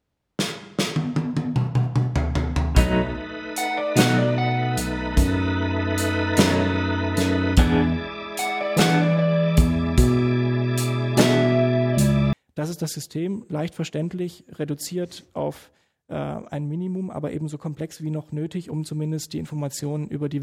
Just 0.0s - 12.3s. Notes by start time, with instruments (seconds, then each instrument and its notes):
0.39 snare
0.79 snare
0.96 high tom
1.16 high tom
1.37 high tom
1.56 mid tom
1.75 mid tom
1.96 mid tom
2.16 floor tom
2.35 floor tom
2.56 floor tom
2.75 tine electric piano B1, clean electric guitar B2 F#3 A3 D#4, tonewheel organ A3 D#4 B4, kick, closed hi-hat
3.56 electric slide guitar F#5, closed hi-hat
3.77 electric slide guitar D5
3.96 tine electric piano B2, clean electric guitar B2 F#3 A3 D#4, electric slide guitar F#5, snare, closed hi-hat
4.18 electric slide guitar D5
4.38 electric slide guitar F#5
4.77 tine electric piano B1, closed hi-hat
5.17 tine electric piano F#2, kick, closed hi-hat
5.98 closed hi-hat
6.37 tine electric piano F#2, clean electric guitar B2 F#3 A3 D#4, snare, closed hi-hat
7.17 tine electric piano F#2, snare, closed hi-hat
7.57 tine electric piano E2, clean electric guitar E3 B3 D4 G#4, tonewheel organ G#3 E4 D5, kick, closed hi-hat
8.37 electric slide guitar F#5, closed hi-hat
8.61 electric slide guitar D5
8.76 tine electric piano E3, clean electric guitar E3 B3 D4 G#4, electric slide guitar F#5, snare, closed hi-hat
9.02 electric slide guitar D5
9.19 electric slide guitar D5
9.57 tine electric piano E2, kick, closed hi-hat
9.98 tine electric piano B2, kick, closed hi-hat
10.78 closed hi-hat
11.17 tine electric piano B2, clean electric guitar E3 B3 D4 G#4, electric slide guitar E5, snare, closed hi-hat
11.95 tine electric piano C#2, electric slide guitar D5, closed hi-hat